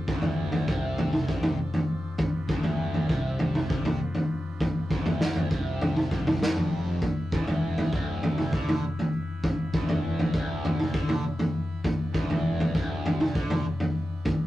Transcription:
Already playing: F3 C4 D4 A4
0.08 D1 D2, kick
0.22 floor tom, high conga
0.52 floor tom
0.68 C2 C3, kick
0.98 floor tom
1.13 mid tom
1.27 C2 C3, kick, high conga
1.43 floor tom, mid tom, low conga
1.73 floor tom, high conga
1.88 high conga, low conga
2.18 B4, kick, floor tom
2.48 D1 D2, kick
2.63 floor tom, high conga
2.94 floor tom
3.08 C2 C3, kick
3.39 floor tom
3.55 mid tom
3.69 C2 C3, kick
3.85 floor tom, mid tom
4.15 floor tom, high conga
4.30 high conga, low conga
4.61 kick, floor tom
4.90 D1 D2, kick
5.05 floor tom, high conga
5.21 snare
5.36 floor tom
5.50 C2 C3, kick, high conga, low conga
5.81 floor tom
5.96 mid tom
6.11 C2 C3, kick, high conga
6.26 floor tom, mid tom, low conga
6.42 F1 F2, snare
6.56 floor tom, high conga
6.72 high conga, low conga
7.02 E3 B3 E4, kick, floor tom
7.32 E1 E2, kick
7.46 floor tom, high conga
7.78 floor tom
7.92 D1 D2, kick
8.23 floor tom
8.38 mid tom
8.52 D2 D3, kick, high conga
8.68 floor tom, mid tom, low conga
8.98 floor tom, high conga
9.13 high conga, low conga
9.44 kick, floor tom
9.74 E1 E2, kick
9.88 floor tom, high conga
10.19 floor tom
10.33 D1 D2, kick, low conga
10.65 floor tom
10.80 mid tom
10.93 D2 D3, kick, high conga
11.08 floor tom, mid tom, low conga
11.39 floor tom, high conga
11.54 high conga, low conga
11.83 D4, kick, floor tom
12.14 E1 E2, kick
12.30 floor tom, high conga
12.60 floor tom
12.74 D1 D2, kick
13.06 floor tom
13.21 mid tom
13.35 D2 D3, kick, high conga
13.50 floor tom, mid tom
13.80 floor tom, high conga
13.96 high conga, low conga
14.25 kick, floor tom

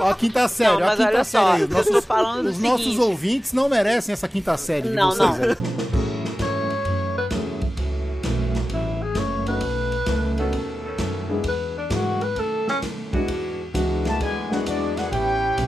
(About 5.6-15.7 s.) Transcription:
Already playing: B2 C#3 F3 B3 D4
5.64 snare
5.78 snare
5.91 F#2 A2 E3 F#3 A3 C#4 E4 F#4 G#4 A4, kick, crash
5.96 C#4
6.25 snare
6.39 F#2 G#2 E3 A3 C#4 C#5, kick, snare, hi-hat pedal, ride
6.70 ride
6.85 F#2 E3 A3 C#4, kick, ride
7.18 B4
7.30 E2 F#2 E3 F#3 A3 C#4 E4 G#4, kick, snare, hi-hat pedal, ride
7.61 kick, ride
7.76 C#2 F#2 E3 A3 C#4 F#4, kick, ride
8.23 B1 F#2 E3 A3 C#4, kick, snare, hi-hat pedal, ride
8.55 snare, ride
8.69 A1 F#2 E3 A3 C#4, kick, ride
8.74 E4
9.02 G#4
9.15 F#1 F#2 E3 A3 C#4 C#5, kick, snare, hi-hat pedal, ride
9.47 A3 B3 C#4 D#4 F#4 B4, ride
9.61 B1 B2 D#3 A3 C#4, kick, ride
9.92 ride
10.06 C#2 B2 D#3 A3 C#4, kick, snare, hi-hat pedal, ride
10.38 D#3 A3 B3 C#4 D#4 F#4 A4, ride
10.53 D#2 B2 D#3 A3 C#4, kick, ride
10.83 D#3 B3 C#4 A4
10.98 F#2 B2 D#3 A3 C#4, kick, snare, hi-hat pedal, ride
11.29 G#3 B3 D4 E4 G#4
11.44 E2 E3 G#3 D4 F#4, kick, ride
11.48 B4
11.78 D4
11.90 G#2 E3 G#3 D4 F#4, kick, snare, hi-hat pedal, ride
11.94 F#4
12.21 B4, ride
12.34 B2 D#3 A3 C#4, kick, ride
12.39 A4
12.68 C#4, snare
12.82 B2 D#3 A3 C#4, kick, snare, hi-hat pedal, ride
13.12 E3 G#3 B3 D4 E4 F#4, kick, ride
13.28 E2 E3 G#3 D4 F#4, kick, ride
13.74 C#2 E3 G#3 B3 D4 E4 F#4, kick, hi-hat pedal, ride
14.04 A3, snare, ride
14.09 F#4 B4 D5 A5
14.20 D2 B2 D3 E3 G#3 D4 F#4 B4 D5 G#5, kick, ride
14.51 G#3 B3 D4 E4 F#4 G#4 B4 F#5, snare
14.66 E2 E3 G#3 B3 D4 F#4 G#4 D5, kick, hi-hat pedal, ride
14.97 B3 D4 F#4 G#4 B4 F#5, snare, ride
15.11 A1 A2 G3 B3 C#4 E4 G4 B4 C#5 G5, kick, ride
15.57 B1 A2 G3 B3 C#4, kick, hi-hat pedal, ride

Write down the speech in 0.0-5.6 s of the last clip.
Ó, a quinta série, Não, ó, a mas quinta olha série só, aí. eu Nossos, tô falando do os nossos seguinte. ouvintes não merecem essa quinta série Não, vocês não.